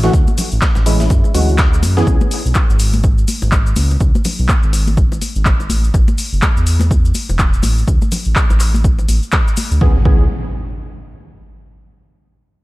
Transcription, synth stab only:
0.04 E3 A3 C#4 F#4
0.86 E3 G#3 C#4 E4
1.34 E3 G#3 C#4 F#4
1.97 E3 B3 C#4 G#4
9.81 E3 B3 C#4 G#4
10.05 E3 B3 C#4 G#4

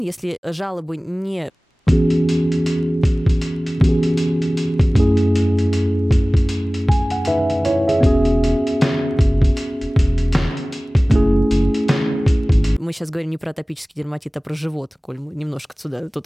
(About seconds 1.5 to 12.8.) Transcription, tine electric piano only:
1.87 E3 B3 C#4
1.91 F#4 G#4
3.80 E3 B3 C#4 F#4 G4
3.89 G#4
4.94 F#2 A3 C#4
4.99 E4 G#4
6.89 G#5
7.11 F#5
7.27 D#4 B4 E5
7.65 E4 C#5
7.88 G#4 E5
8.01 B3 C#4 F#4
8.06 G#4
11.10 A3 C#4 E4
11.15 G#4

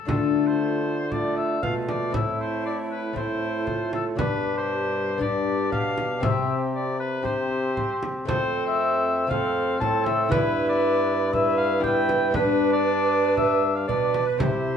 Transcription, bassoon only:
0.10 D3
1.63 B2
2.15 A2
4.19 G2
5.72 B2
6.24 C3
8.28 F2
9.81 A2
10.32 G2
12.36 G2
13.89 B2
14.41 C3

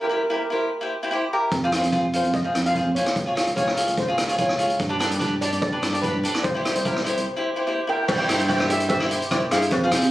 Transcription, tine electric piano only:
1.52 F2
1.83 F2
2.24 F2
2.55 F2
2.85 F2
2.96 D#2
3.16 C#2
3.47 C#2
3.88 C#2
4.18 C#2
4.50 C#2
4.59 C#2
4.80 G2
5.10 G2
5.52 G2
5.82 G2
6.14 G2
6.24 D2
6.45 C2
6.76 C2
7.17 C2
8.09 C2
8.29 G2
8.40 G2
9.31 C2
9.51 G2
9.71 F2
9.91 C3
10.03 C3

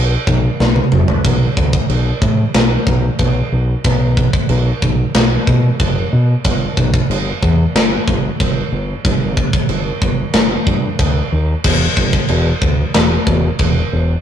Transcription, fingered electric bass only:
Already playing: B1
0.27 B1
0.60 B1
0.92 F#1
1.25 B1
1.57 D2
1.89 B1
2.22 A2
2.55 B1
2.87 B1
3.19 B1
3.52 B1
3.85 B1
4.49 B1
4.82 B1
5.15 B1
5.47 B2
5.80 F#1
6.13 B2
6.45 G1
6.77 B1
7.10 G1
7.43 E2
7.75 G1
8.08 G1
8.40 G1
8.72 G1
9.05 G1
9.69 G1
10.02 G1
10.34 G1
10.67 G2
10.99 D2
11.32 D#2
11.65 E1
11.97 G1
12.29 E1
12.62 D2
12.95 E1
13.27 E1
13.59 E1
13.93 E1

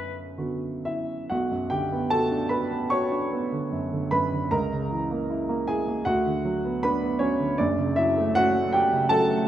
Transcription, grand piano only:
Already playing: F#2 D3 B3 F#4
0.38 D3 B3 F#4
0.85 E4 E5
1.30 B1 F#4 F#5
1.51 F#2
1.70 D3 G4 G5
1.92 B3
2.10 F#4 A4 A5
2.31 D4
2.49 F#4 B4 B5
2.71 B3
2.90 F#4 C#5 C#6
3.11 D4
3.32 B3
3.52 D3
3.72 F#2
3.92 D3
4.11 F#2 B4 B5
4.33 D3
4.51 C#2 A#4 A#5
4.73 C#3
4.92 E3
5.11 A#3
5.30 E4
5.49 A#3
5.68 E4 G#4 G#5
5.88 A#3
6.05 D2 F#4 F#5
6.26 D3
6.45 F#3
6.65 B3
6.83 D4 B4 B5
7.02 B3
7.19 F#3 C#4 C#5
7.40 D3
7.58 F#1 F#2 D4 D5
7.79 C#3
7.96 F#3 E4 E5
8.17 A3
8.35 C#4 F#4 F#5
8.55 A3
8.73 F#3 G4 G5
8.93 C#3
9.09 F#3 A4 A5
9.30 A3

